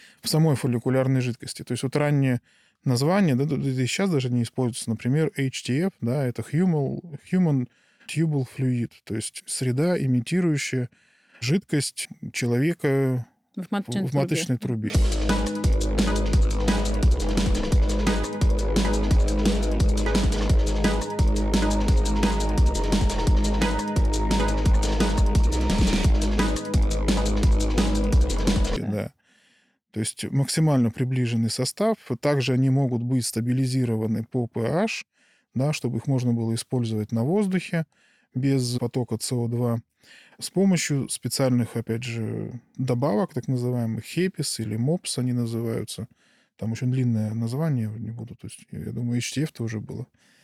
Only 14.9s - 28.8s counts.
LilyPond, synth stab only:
\new Staff \with { instrumentName = "Synth stab" } { \time 4/4 \key gis \minor \tempo 4 = 173 r4 <dis' gis' b'>2~ <dis' gis' b'>16 <dis' gis' b'>16 r8 | r4 <dis' gis' b'>16 r2 r8. | r4 <dis' gis' b'>2~ <dis' gis' b'>16 <dis' gis' b'>16 r8 | r2 r8. <dis' gis' b'>16 r4 |
r4 <dis' gis' b'>2~ <dis' gis' b'>16 <dis' gis' b'>16 r8 | r4 <dis' gis' b'>16 r2 r8. | r4 <dis' gis' b'>2~ <dis' gis' b'>16 <dis' gis' b'>16 r8 | r4 <dis' gis' b'>16 r2 r8. |
r4 <dis' gis' b'>2~ <dis' gis' b'>16 <dis' gis' b'>16 r8 | r4 <dis' gis' b'>16 r2 r8. | }